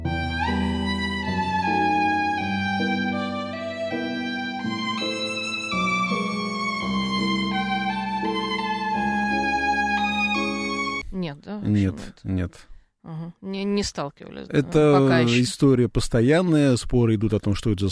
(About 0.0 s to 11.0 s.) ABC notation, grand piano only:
X:1
M:6/8
L:1/8
Q:3/8=55
K:Em
V:1 name="Grand piano"
E,, [G,B,G]2 F,, [A,^DF]2 | G,, [B,EB]3 [B,EB]2 | A,, [A,Ec]2 B,,, [^G,^GB]2 | C,, [A,EA]3 [A,EA]2 |
[K:C#dor] C,, [CEG]3 [CEG]2 |]